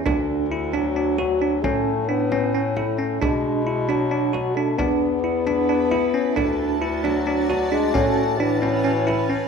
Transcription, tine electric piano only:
\new Staff \with { instrumentName = "Tine electric piano" } { \time 7/8 \key d \lydian \tempo 4 = 133 d'4 e'8 d'8 d'8 fis'8 d'8 | cis'4 d'8 cis'8 cis'8 e'8 cis'8 | d'4 e'8 d'8 d'8 fis'8 d'8 | d'4 e'8 d'8 d'8 e'8 cis'8 |
d'4 e'8 d'8 d'8 fis'8 d'8 | cis'4 d'8 cis'8 cis'8 e'8 cis'8 | }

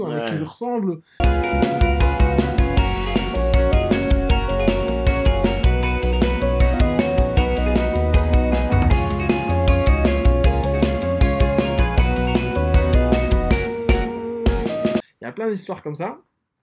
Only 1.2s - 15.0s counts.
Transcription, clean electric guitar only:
\new Staff \with { instrumentName = "Clean electric guitar" } { \time 4/4 \key fis \major \tempo 4 = 156 <eis' gis'>8 <fis' ais'>4 <fis' ais'>8 <eis' gis'>8 <dis' fis'>4 <cis' eis'>8 | <fis' ais'>8. <eis' gis'>16 <fis' ais'>4 <cis' fis'>8 <eis' gis'>8 <cis' fis'>4 | <fis' ais'>8. <eis' gis'>16 <fis' ais'>4 <cis' fis'>8 <eis' gis'>8 <fis' ais'>8 <fis' b'>8 | <fis' b'>8. <fis' ais'>16 <fis' b'>4 <dis' fis'>8 <eis' gis'>8 <dis' fis'>4 |
<fis' ais'>8. <eis' gis'>16 <dis' fis'>4 <dis' gis'>8 <dis' fis'>8 <dis' gis'>8 <dis' fis'>8 | <eis' gis'>8. <dis' fis'>16 <eis' gis'>4 <cis' eis'>8 <dis' fis'>8 <cis' eis'>4 | <eis' gis'>8. <dis' fis'>16 <eis' gis'>4 <cis' eis'>8 <eis' gis'>8 <eis' ais'>8 <gis' b'>8 | <fis' b'>8. <fis' ais'>16 <fis' b'>4 <dis' fis'>8 <eis' gis'>8 <dis' fis'>4 |
<fis' ais'>8 r8 <fis' ais'>8 r2 r8 | }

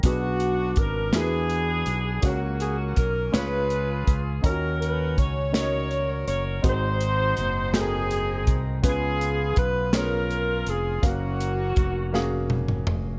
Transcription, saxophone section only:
\new Staff \with { instrumentName = "Saxophone section" } { \time 6/8 \key fis \major \tempo 4. = 55 << { fis'4 ais'8 gis'4. | fis'4 ais'8 b'4 r8 | ais'4 cis''8 cis''4 cis''8 | bis'4. gis'4 r8 |
gis'4 b'8 ais'4 gis'8 | fis'2 r4 | } \\ { d'4. <b d'>4. | <ais cis'>4. <eis' gis'>4. | <cis' fis'>4. <fis' ais'>4. | <dis' fis'>4. <bis dis'>4. |
<b eis'>4. eis'4. | <ais cis'>2 r4 | } >> }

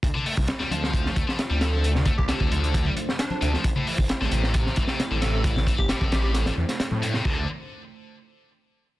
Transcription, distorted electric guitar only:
\new Staff \with { instrumentName = "Distorted electric guitar" } { \clef bass \time 4/4 \key d \minor \tempo 4 = 133 r16 d16 a16 r8 g16 f4 a16 f16 r16 g16 f8 | a16 r16 a16 r16 d8 d8. g16 r4 c16 f16 | r16 a,16 e16 r8 d16 c4 e16 c16 r16 d16 c8 | e16 r16 e16 r16 a,8 a,8. d16 r4 g,16 c16 |
d8 r2. r8 | }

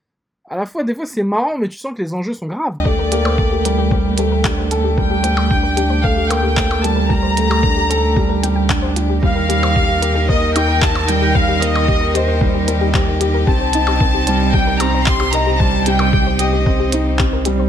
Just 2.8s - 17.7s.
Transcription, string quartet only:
\new Staff \with { instrumentName = "String quartet" } { \time 4/4 \key g \minor \tempo 4 = 113 << { a1~ | a1~ | a1 | <ees ees' bes'>1~ |
<ees ees' bes'>1 | <c c'>1~ | <c c'>1 | } \\ { g'1~ | g'1~ | g'1 | g'1~ |
g'1~ | g'1~ | g'1 | } >> }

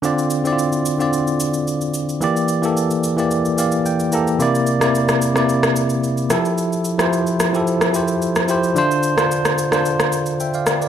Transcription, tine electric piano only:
\new Staff \with { instrumentName = "Tine electric piano" } { \time 4/4 \key d \minor \tempo 4 = 110 << { r1 | r2 r8 f''8 g''8 bes''8 | r1 | r1 |
r2. <e'' g''>16 <d'' f''>8 d''16 | } \\ { <d c' f' d''>8 r16 <d c' e' f' d''>8. r16 <d c' f' d''>4. r8. | <e bes g' d''>8 r16 <e bes g' a'>8. r16 <e bes g' d''>8 r16 <e bes g' d''>8. r16 <e bes g' a'>8 | <c bes e' d''>8 r16 <c bes e' d''>8. r16 <c bes e' d''>4. r16 <f e' g' a'>8~ | <f e' g' a'>8 r16 <f e' g' c''>8. r16 <f e' g' a'>8 r16 <f e' g' c''>8. r16 <f e' g' c''>8 |
<d d' f' c''>8 r16 <d d' f' c''>8. r16 <d d' f' c''>4. r8. | } >> }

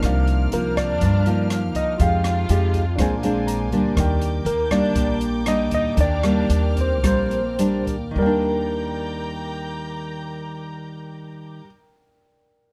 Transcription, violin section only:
\new Staff \with { instrumentName = "Violin section" } { \time 4/4 \key ees \major \tempo 4 = 116 r4 bes8 d'4. r8 ees'8 | f'2. r4 | r4 bes8 d'4 r8 ees'8 ees'8 | d'4. c'8 c'4. r8 |
bes''1~ | bes''1 | }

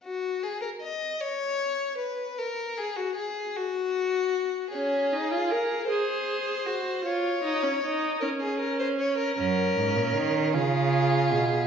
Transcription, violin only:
\new Staff \with { instrumentName = "Violin" } { \time 6/8 \key cis \mixolydian \tempo 4. = 52 fis'8 gis'16 ais'16 dis''8 cis''4 b'8 | ais'8 gis'16 fis'16 gis'8 fis'4. | gis'4. bis'4. | cis''4. ais'16 gis'16 ais'16 bis'16 cis''16 ais'16 |
ais'4. gis'4. | }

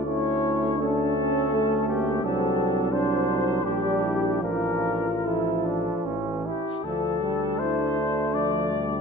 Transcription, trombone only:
\new Staff \with { instrumentName = "Trombone" } { \clef bass \time 3/4 \key d \minor \tempo 4 = 81 a4 a2 | fis4 fis4 g4 | f4 f4 e8 r8 | f8 g8 a2 | }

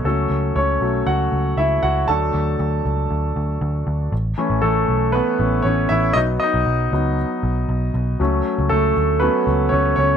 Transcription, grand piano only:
<<
  \new Staff \with { instrumentName = "Grand piano" } { \time 4/4 \key a \major \tempo 4 = 118 a'4 <cis' cis''>4 <fis' fis''>4 <e' e''>8 <fis' fis''>8 | <a' a''>4 r2. | r4 <a a'>4 <b b'>4 <cis' cis''>8 <e' e''>8 | dis''8 <dis' dis''>2. r8 |
r4 <a a'>4 <b b'>4 <cis' cis''>8 <cis' cis''>8 | }
  \new Staff \with { instrumentName = "Grand piano" } { \time 4/4 \key a \major <fis a cis'>4. <fis a cis'>8 r2 | <fis a d'>4. r2 r8 | r8 <e a cis'>4. r8 <e a cis'>8 r4 | <fis b dis'>4. <fis b dis'>8 r2 |
<fis a cis'>4. r8 <fis a cis'>8 r4. | }
>>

